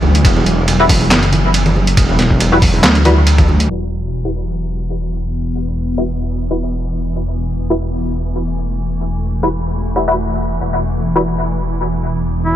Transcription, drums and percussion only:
0.03 high conga medium
0.15 closed hi-hat medium
0.25 kick loud
0.25 closed hi-hat medium
0.25 ride medium
0.37 high conga medium
0.46 closed hi-hat medium
0.68 closed hi-hat medium
0.68 ride soft
0.68 high conga medium
0.89 kick loud
0.89 open hi-hat loud
1.01 high conga medium
1.11 snare loud
1.11 clap medium
1.11 closed hi-hat medium
1.11 ride medium
1.23 closed hi-hat soft
1.33 closed hi-hat medium
1.33 low conga medium
1.44 high conga medium
1.54 closed hi-hat medium
1.54 ride soft
1.66 closed hi-hat soft
1.66 low conga loud
1.76 high conga medium
1.87 closed hi-hat medium
1.97 kick loud
1.97 closed hi-hat medium
1.97 ride medium
2.09 high conga loud
2.19 snare medium
2.19 closed hi-hat medium
2.31 kick medium
2.40 closed hi-hat medium
2.40 ride soft
2.40 high conga medium
2.62 kick loud
2.62 open hi-hat loud
2.74 high conga medium
2.84 snare loud
2.84 clap medium
2.84 closed hi-hat medium
2.84 ride medium
2.95 closed hi-hat soft
3.05 closed hi-hat medium
3.05 low conga medium
3.17 high conga medium
3.27 closed hi-hat medium
3.27 ride soft
3.38 kick loud
3.38 closed hi-hat soft
3.38 low conga medium
3.49 high conga medium
3.60 closed hi-hat medium

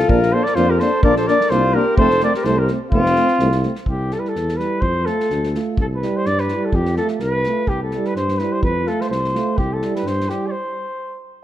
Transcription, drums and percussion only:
0.09 kick medium
0.22 snare soft
0.46 snare soft
0.56 snare soft
0.80 snare soft
1.03 kick loud
1.16 snare soft
1.28 snare soft
1.41 snare soft
1.51 snare soft
1.98 kick medium
2.10 snare soft
2.20 snare soft
2.34 snare soft
2.44 snare soft
2.68 snare soft
2.92 kick medium
3.06 snare soft
3.15 snare soft
3.28 snare soft
3.39 snare soft
3.52 snare soft
3.63 snare soft
3.75 snare soft
3.86 kick medium
4.11 snare soft
4.25 snare soft
4.35 snare soft
4.49 snare soft
4.59 snare soft
4.82 kick medium
5.06 snare soft
5.20 snare soft
5.30 snare soft
5.43 snare soft
5.55 snare soft
5.77 kick medium
6.02 snare soft
6.25 snare soft
6.38 snare soft
6.48 snare soft
6.73 kick medium
6.85 snare soft
6.96 snare soft
7.08 snare soft
7.19 snare soft
7.43 snare soft
7.67 kick medium
7.91 snare soft
8.04 snare soft
8.16 snare soft
8.28 snare soft
8.39 snare soft
8.63 kick medium
8.87 snare soft
9.01 snare soft
9.12 snare soft
9.24 snare soft
9.35 snare soft
9.58 kick medium
9.82 snare soft
9.96 snare soft
10.06 snare soft
10.20 snare soft
10.29 snare soft

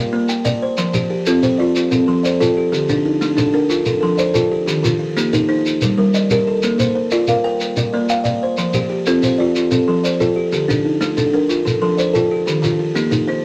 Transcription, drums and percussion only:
0.29 shekere medium
0.45 shekere medium
0.77 shekere medium
0.94 shekere medium
1.26 shekere medium
1.43 shekere medium
1.75 shekere medium
1.92 shekere medium
2.25 shekere medium
2.42 shekere medium
2.74 shekere medium
2.89 shekere medium
3.22 shekere medium
3.38 shekere medium
3.70 shekere medium
3.86 shekere medium
4.18 shekere medium
4.35 shekere medium
4.68 shekere medium
4.85 shekere medium
5.18 shekere medium
5.34 shekere medium
5.66 shekere medium
5.81 shekere medium
6.14 shekere medium
6.30 shekere medium
6.63 shekere medium
6.79 shekere medium
7.11 shekere medium
7.27 shekere medium
7.60 shekere medium
7.77 shekere medium
8.09 shekere medium
8.25 shekere medium
8.57 shekere medium
8.73 shekere medium
9.06 shekere medium
9.23 shekere medium
9.56 shekere medium
9.71 shekere medium
10.05 shekere medium
10.21 shekere medium
10.53 shekere medium
10.70 shekere medium
11.02 shekere medium
11.17 shekere medium
11.50 shekere medium
11.67 shekere medium
11.99 shekere medium
12.15 shekere medium
12.47 shekere medium
12.64 shekere medium
12.96 shekere medium
13.12 shekere medium

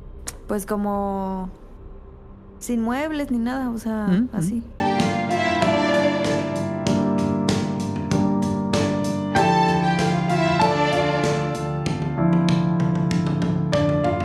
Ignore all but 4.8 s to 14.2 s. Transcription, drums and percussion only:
5.00 kick loud
5.00 snare loud
5.00 closed hi-hat medium
5.30 closed hi-hat medium
5.47 floor tom medium
5.62 kick loud
5.62 closed hi-hat medium
5.94 closed hi-hat medium
6.24 kick loud
6.24 snare loud
6.24 closed hi-hat medium
6.55 closed hi-hat medium
6.87 kick loud
6.87 closed hi-hat medium
7.18 closed hi-hat medium
7.18 floor tom medium
7.49 kick loud
7.49 snare loud
7.49 closed hi-hat loud
7.80 closed hi-hat medium
7.96 floor tom medium
8.11 kick loud
8.11 closed hi-hat medium
8.42 closed hi-hat medium
8.42 floor tom medium
8.73 kick loud
8.73 snare loud
8.73 closed hi-hat medium
9.04 closed hi-hat medium
9.36 kick loud
9.36 closed hi-hat medium
9.68 closed hi-hat medium
9.68 floor tom medium
9.99 kick loud
9.99 snare loud
9.99 closed hi-hat loud
10.29 closed hi-hat medium
10.46 floor tom medium
10.61 kick loud
10.61 closed hi-hat medium
10.92 closed hi-hat medium
10.92 floor tom medium
11.24 kick loud
11.24 snare loud
11.24 closed hi-hat medium
11.55 closed hi-hat medium
11.86 kick loud
11.86 high tom medium
12.02 high tom soft
12.33 high tom medium
12.48 kick loud
12.48 mid tom medium
12.80 mid tom medium
12.95 mid tom medium
13.11 kick loud
13.27 mid tom medium
13.42 mid tom medium
13.73 kick loud
13.73 floor tom medium
13.89 floor tom medium
14.04 floor tom loud
14.20 floor tom medium

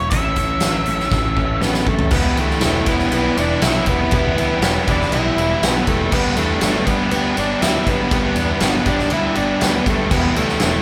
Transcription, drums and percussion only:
0.10 kick loud
0.10 closed hi-hat medium
0.36 kick medium
0.36 closed hi-hat medium
0.60 snare loud
0.60 closed hi-hat medium
0.85 closed hi-hat medium
1.00 snare soft
1.12 kick loud
1.12 snare medium
1.37 kick medium
1.62 snare medium
1.74 snare medium
1.87 kick medium
1.99 floor tom medium
2.11 kick loud
2.11 crash loud
2.37 ride medium
2.50 snare soft
2.61 snare loud
2.61 ride loud
2.86 kick medium
2.86 ride medium
2.99 snare soft
3.12 ride loud
3.37 ride medium
3.62 snare loud
3.62 ride loud
3.86 kick medium
3.86 ride medium
4.11 kick loud
4.11 ride loud
4.38 ride medium
4.62 snare loud
4.62 ride loud
4.88 kick medium
4.88 ride medium
5.01 snare soft
5.12 ride loud
5.38 ride medium
5.63 snare loud
5.63 ride loud
5.87 kick medium
5.87 ride medium
6.12 kick loud
6.12 crash loud
6.37 ride medium
6.61 snare loud
6.61 ride loud
6.87 kick medium
6.87 ride medium
7.11 ride loud
7.37 ride medium
7.62 snare loud
7.62 ride loud
7.87 kick medium
7.87 ride medium
8.11 kick loud
8.11 ride loud
8.36 ride medium
8.60 snare loud
8.60 ride loud
8.86 kick medium
8.86 ride medium
8.99 snare soft
9.10 ride loud
9.35 ride medium
9.61 snare loud
9.61 ride loud
9.86 kick medium
9.86 ride medium
10.11 kick loud
10.11 crash loud
10.36 ride medium
10.49 snare soft
10.60 snare loud
10.60 ride loud

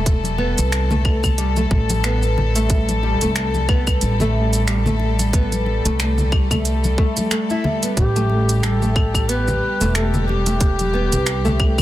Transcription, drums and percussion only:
0.06 kick loud
0.06 closed hi-hat medium
0.06 shaker medium
0.24 closed hi-hat soft
0.24 high conga medium
0.24 shaker soft
0.38 muted conga soft
0.58 closed hi-hat soft
0.58 shaker medium
0.72 finger snap loud
0.72 closed hi-hat medium
0.72 shaker medium
0.91 low conga medium
0.91 shaker soft
1.05 kick medium
1.05 claves medium
1.24 kick medium
1.24 low conga medium
1.24 claves medium
1.24 shaker medium
1.38 closed hi-hat medium
1.38 shaker medium
1.56 muted conga soft
1.56 high conga medium
1.56 shaker soft
1.71 kick loud
1.90 closed hi-hat soft
1.90 muted conga medium
1.90 high conga medium
1.90 shaker medium
2.04 finger snap medium
2.04 closed hi-hat medium
2.04 shaker medium
2.22 muted conga soft
2.22 shaker soft
2.38 muted conga medium
2.38 low conga medium
2.56 closed hi-hat soft
2.56 shaker medium
2.70 kick loud
2.70 closed hi-hat medium
2.70 shaker medium
2.89 closed hi-hat soft
2.89 high conga medium
2.89 shaker soft
3.03 muted conga soft
3.21 closed hi-hat soft
3.21 shaker medium
3.36 finger snap medium
3.36 closed hi-hat medium
3.36 shaker medium
3.54 high conga medium
3.54 shaker soft
3.69 kick loud
3.69 high conga soft
3.69 claves medium
3.87 kick medium
3.87 claves medium
3.87 shaker medium
4.01 closed hi-hat medium
4.01 shaker medium
4.20 high conga medium
4.20 low conga medium
4.20 shaker soft
4.53 closed hi-hat soft
4.53 shaker medium
4.68 finger snap loud
4.68 closed hi-hat medium
4.68 shaker medium
4.86 low conga medium
4.86 shaker soft
5.00 muted conga soft
5.19 closed hi-hat soft
5.19 muted conga medium
5.19 shaker medium
5.33 kick loud
5.33 closed hi-hat medium
5.33 shaker medium
5.52 closed hi-hat soft
5.52 high conga medium
5.52 shaker soft
5.66 muted conga soft
5.85 closed hi-hat soft
5.85 shaker medium
6.00 finger snap medium
6.00 closed hi-hat medium
6.00 shaker medium
6.18 low conga medium
6.18 shaker soft
6.32 kick loud
6.32 claves medium
6.51 kick medium
6.51 closed hi-hat soft
6.51 low conga medium
6.51 claves medium
6.51 shaker medium
6.65 closed hi-hat medium
6.65 shaker medium
6.84 muted conga soft
6.84 high conga medium
6.84 shaker soft
6.98 kick loud
7.17 closed hi-hat soft
7.17 muted conga medium
7.17 high conga medium
7.17 shaker medium
7.31 finger snap medium
7.31 closed hi-hat medium
7.31 shaker medium
7.50 muted conga soft
7.50 shaker soft
7.64 muted conga soft
7.64 low conga medium
7.83 closed hi-hat soft
7.83 shaker medium
7.97 kick loud
7.97 closed hi-hat medium
7.97 shaker medium
8.16 closed hi-hat soft
8.16 high conga medium
8.16 shaker soft
8.30 muted conga soft
8.49 closed hi-hat soft
8.49 shaker medium
8.63 finger snap medium
8.63 closed hi-hat medium
8.63 shaker soft
8.82 high conga medium
8.82 shaker soft
8.96 kick loud
8.96 high conga soft
8.96 claves medium
9.14 kick medium
9.14 claves medium
9.14 shaker medium
9.29 closed hi-hat medium
9.29 shaker medium
9.48 high conga medium
9.48 low conga medium
9.48 shaker soft
9.81 closed hi-hat soft
9.81 shaker medium
9.95 finger snap medium
9.95 closed hi-hat medium
9.95 shaker soft
10.14 low conga medium
10.14 shaker soft
10.29 muted conga medium
10.46 closed hi-hat soft
10.46 muted conga medium
10.46 shaker medium
10.61 kick loud
10.61 closed hi-hat medium
10.61 shaker medium
10.79 closed hi-hat soft
10.79 high conga medium
10.79 shaker soft
10.95 muted conga soft
11.12 closed hi-hat soft
11.12 shaker medium
11.26 finger snap medium
11.26 closed hi-hat medium
11.26 shaker medium
11.45 low conga medium
11.45 shaker soft
11.60 kick medium
11.60 claves medium
11.78 kick soft

